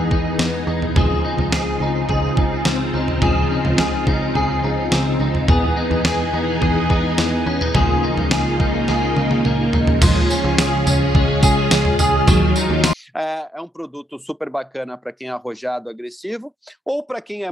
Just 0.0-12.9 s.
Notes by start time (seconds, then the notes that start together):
Already playing: E3 B3 D#4 G#4
0.11 E2 D#4, kick
0.39 E2 B3, snare
0.67 E2 D#4
0.82 floor tom
0.96 C#2 C#3 F3 C4 F4 G#4, kick, floor tom
1.25 D#4
1.38 C#2, floor tom
1.52 C#2 G#4, snare
1.80 C#2 D#4
2.09 C#2 G#4, kick, floor tom
2.37 C#2 D#4, kick
2.65 C#2 C4, snare
2.94 C#2 D#4
3.08 floor tom
3.22 C#2 F3 G#4, kick, floor tom
3.51 D#4
3.65 C#2, floor tom
3.78 C#2 G#4, snare
4.07 C#2 D#4, kick
4.35 C#2 G#4, floor tom
4.64 C#2 D#4
4.92 C#2 C4, snare
5.20 C#2 D#4
5.35 floor tom
5.48 E2 E3 B3 D#4 G#4, kick, floor tom
5.76 D#4
5.91 E2, floor tom
6.05 E2 G#4, snare
6.33 E2 D#4
6.61 E2 G#4, kick, floor tom
6.90 E2 D#4, kick
7.18 E2 B3, snare
7.46 E2 C#4
7.61 D#4, floor tom
7.75 C#2 C#3 F3 A#3 D#4 F4 G#4, kick, floor tom
8.03 D#4
8.17 C#2, floor tom
8.31 C#2 G#4, snare
8.60 C#2 D#4, kick
8.88 C#2 G#4, snare
9.16 C#2 D#4, high tom
9.31 high tom
9.45 C#2 A#3, mid tom
9.73 C#2 D#4, floor tom
9.87 floor tom
10.02 C#2 C#3 F3 C#4 F4 G#4, kick, floor tom, crash, tambourine
10.30 C#4, tambourine
10.44 C#2
10.58 C#2 G#4, snare, tambourine
10.86 C#2 C#4, floor tom, tambourine
11.15 C#2 G#3, kick, floor tom
11.43 C#2 G#4, kick, tambourine
11.71 C#2 G#3, snare, tambourine
11.85 floor tom
11.99 C#2 G#4, floor tom, tambourine
12.27 D#2 D#3 F#3 D#4, kick, floor tom, tambourine
12.56 D#4, tambourine
12.70 D#2
12.84 D#2 F4, snare, tambourine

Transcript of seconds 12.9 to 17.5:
é, é um produto super bacana para quem é arrojado, agressivo, ou para quem é